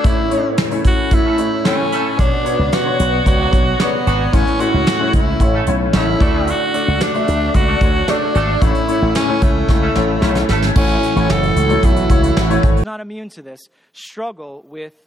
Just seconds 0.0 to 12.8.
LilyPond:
<<
  \new Staff \with { instrumentName = "Alto saxophone" } { \time 4/4 \key a \major \tempo 4 = 112 e'4 r8 fis'8 e'4 cis'4 | d'4 fis'4 fis'4 b4 | cis'8 fis'4 e'4 r8 e'4 | fis'4 d'4 fis'4 d'4 |
e'4 cis'8 a2 r8 | cis'4 a'4 e'4. r8 | }
  \new Staff \with { instrumentName = "Grand piano" } { \time 4/4 \key a \major <a cis' e' cis''>16 r16 <a cis' e' cis''>8 r16 <a cis' e' cis''>8 r16 <a cis' e' cis''>16 r16 <a cis' e' cis''>16 r16 <a cis' e' cis''>8. r16 | <b d' fis' cis''>16 r16 <b d' fis' cis''>8 r16 <b d' fis' cis''>8 r16 <b d' fis' cis''>16 r16 <b d' fis' cis''>16 r16 <b d' fis' cis''>8. r16 | <a cis' e' cis''>16 r16 <a cis' e' cis''>8 r16 <a cis' e' cis''>8 r16 <a cis' e' cis''>16 r16 <a cis' e' cis''>16 r16 <a cis' e' cis''>8 <a d' fis' d''>8~ | <a d' fis' d''>16 r16 <a d' fis' d''>8 r16 <a d' fis' e''>8 r16 <a d' fis' d''>16 r16 <a d' fis' cis''>16 r16 <a d' fis' d''>8. r16 |
<a cis' e' cis''>16 r16 <a cis' e' cis''>8 r16 <a cis' e' cis''>8 r16 <a cis' e' cis''>16 r16 <a cis' e' cis''>16 r16 <a cis' e' cis''>8. r16 | <a e' fis' cis''>8 r16 <a e' fis' cis''>8. r16 <a e' fis' cis''>8 r16 <a e' fis' cis''>8 r16 <a e' fis' cis''>8 r16 | }
  \new Staff \with { instrumentName = "Grand piano" } { \clef bass \time 4/4 \key a \major a,4. r2 r8 | b,4. r2 r8 | a,4. r2 d8~ | d4 r2. |
a,4. r2 r8 | a,4. r2 r8 | }
  \new Staff \with { instrumentName = "Horn section" } { \time 4/4 \key a \major r2 r16 <a cis' e' a'>16 r8 <a cis' e' a'>16 r16 <a cis' e' a'>8 | r2 r16 <fis d' fis'>16 r8 <fis d' fis'>16 r16 <fis d' fis'>8 | r2 r16 <a cis' e' a'>16 r8 <a cis' e' a'>16 r16 <a d' fis' a'>8~ | <a d' fis' a'>16 r2 <a d' fis' a'>16 r8 <a d' fis' a'>16 r16 <a d' fis' a'>8 |
r2 r16 <a cis' e' a'>16 r8 <a cis' e' a'>16 r16 <a cis' e' a'>8 | r1 | }
  \new Staff \with { instrumentName = "Analog synth pad" } { \time 4/4 \key a \major r1 | r1 | r1 | r1 |
r1 | <e a fis'>1 | }
  \new Staff \with { instrumentName = "Slap bass" } { \clef bass \time 4/4 \key a \major r1 | b,,16 r8 cis,16 r8 b,,8 cis,8 b,,8 r8 gis,,8 | a,,16 r8 cis,16 r8 cis,8 a,,8 b,,8 a,,8 d,8~ | d,16 r8 cis,16 r8 d,8 cis,8 d,8 r8 gis,,8 |
a,,16 r8 a,,16 r8 cis,8 cis,8 a,,8 b,,8 gis,,8 | a,,8 r16 a,,16 fis,,8 cis,8 b,,8 cis,8 a,,8 gis,,8 | }
  \new DrumStaff \with { instrumentName = "Drums" } \drummode { \time 4/4 <hh bd>8 hh8 <hh sn>16 hh16 <hh bd>8 <hh bd>8 hh8 <hh sn>8 hh8 | <hh bd>8 hh8 <hh sn>8 hh8 <hh bd>8 <hh bd>8 <hh sn>8 hh8 | <hh bd>16 hh16 hh8 <hh sn>8 <hh bd>8 <hh bd>8 hh8 <hh sn>8 <hh bd>8 | hh8 hh8 <hh sn>16 hh16 hh8 <hh bd>8 <hh bd>8 <hh sn>8 hh8 |
<hh bd>16 hh16 hh8 <hh sn>8 <hh bd>8 <bd sn>8 sn8 sn16 sn16 sn16 sn16 | <cymc bd>16 hh16 hh16 hh16 sn16 hh16 hh16 hh16 <hh bd>16 hh16 <hh bd>16 hh16 sn16 hh16 <hh bd>16 hh16 | }
>>